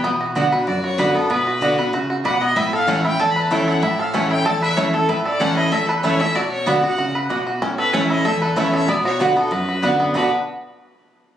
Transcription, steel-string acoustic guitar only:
\new Staff \with { instrumentName = "Steel-string acoustic guitar" } { \time 4/4 \key b \minor \tempo 4 = 190 << { r4 <d b d' fis'>8 <d' fis'>8 r4 <d b d' fis'>8 <d' fis'>8 | r4 <d b d' fis'>8 <d' fis'>8 r2 | r4 <e a cis' e'>8 <cis' e'>8 r4 <e a cis' e'>4 | r4 <e a cis' e'>4 r4 <e a cis' e'>8 <cis' e'>8 |
r4 <e a cis' e'>4 r4 <e a cis' e'>8 <cis' e'>8 | r4 <d b d' fis'>8 <d' fis'>8 r2 | r4 <e a cis' e'>4 r4 <e a cis' e'>4 | r4 <d b d' fis'>8 <d' fis'>8 r4 <d b d' fis'>4 |
<b, d b d' fis'>8 r2. r8 | } \\ { b,2 fis,2 | b,2 cis4 b,4 | a,2 e,2 | a,2 e,2 |
a,2 e,2 | b,2 cis4 b,4 | a,2 e,2 | b,2 fis,2 |
r1 | } >> }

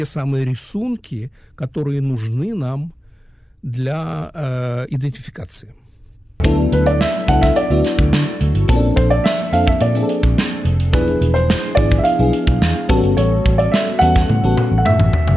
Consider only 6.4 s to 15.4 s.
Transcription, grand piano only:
\new Staff \with { instrumentName = "Grand piano" } { \time 4/4 \key a \mixolydian \tempo 4 = 107 r8 b'16 d''16 e''8 fis''16 e''16 d''4. r8 | r8 c''16 d''16 e''8 f''16 e''16 d''4. r8 | b'8. c''8. d''16. e''32 f''4. r8 | cis''8. d''16 e''8 fis''4~ fis''16. fis''32 e''4 | }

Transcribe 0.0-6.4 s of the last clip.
самые рисунки, которые нужны нам для э, идентификации.